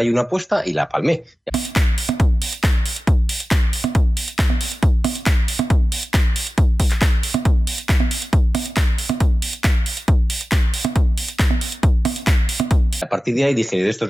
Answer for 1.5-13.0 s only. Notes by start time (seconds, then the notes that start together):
1.54 open hi-hat, percussion blips
1.65 closed hi-hat
1.76 kick, clap, closed hi-hat
1.98 open hi-hat
2.09 closed hi-hat, percussion blips
2.20 kick, closed hi-hat
2.42 open hi-hat
2.53 closed hi-hat
2.64 kick, clap, closed hi-hat
2.86 open hi-hat
2.96 closed hi-hat
3.07 kick, closed hi-hat
3.29 open hi-hat
3.40 closed hi-hat
3.51 kick, clap, closed hi-hat
3.73 open hi-hat
3.84 closed hi-hat, percussion blips
3.95 kick, closed hi-hat
4.17 open hi-hat
4.28 closed hi-hat
4.39 kick, clap, closed hi-hat
4.50 percussion blips
4.61 open hi-hat
4.72 closed hi-hat
4.83 kick, closed hi-hat
5.04 open hi-hat, percussion blips
5.15 closed hi-hat
5.26 kick, clap, closed hi-hat
5.48 open hi-hat
5.59 closed hi-hat, percussion blips
5.70 kick, closed hi-hat
5.92 open hi-hat
6.03 closed hi-hat
6.14 kick, clap, closed hi-hat
6.36 open hi-hat
6.47 closed hi-hat
6.58 kick, closed hi-hat
6.80 kick, open hi-hat
6.91 clap, closed hi-hat
7.02 kick, clap, closed hi-hat
7.23 open hi-hat
7.34 closed hi-hat, percussion blips
7.45 kick, closed hi-hat
7.67 open hi-hat
7.78 closed hi-hat
7.89 kick, clap, closed hi-hat
8.00 percussion blips
8.11 open hi-hat
8.22 closed hi-hat
8.33 kick, closed hi-hat
8.55 open hi-hat, percussion blips
8.66 closed hi-hat
8.77 kick, clap, closed hi-hat
8.98 open hi-hat
9.09 closed hi-hat, percussion blips
9.20 kick, closed hi-hat
9.42 open hi-hat
9.53 closed hi-hat
9.64 kick, clap, closed hi-hat
9.86 open hi-hat
9.97 closed hi-hat
10.08 kick, closed hi-hat
10.30 open hi-hat
10.41 closed hi-hat
10.52 kick, clap, closed hi-hat
10.74 open hi-hat
10.85 closed hi-hat, percussion blips
10.96 kick, closed hi-hat
11.18 open hi-hat
11.28 closed hi-hat
11.39 kick, clap, closed hi-hat
11.50 percussion blips
11.61 open hi-hat
11.72 closed hi-hat
11.83 kick, closed hi-hat
12.05 open hi-hat, percussion blips
12.16 closed hi-hat
12.27 kick, clap, closed hi-hat
12.49 open hi-hat
12.60 closed hi-hat, percussion blips
12.71 kick, closed hi-hat
12.93 open hi-hat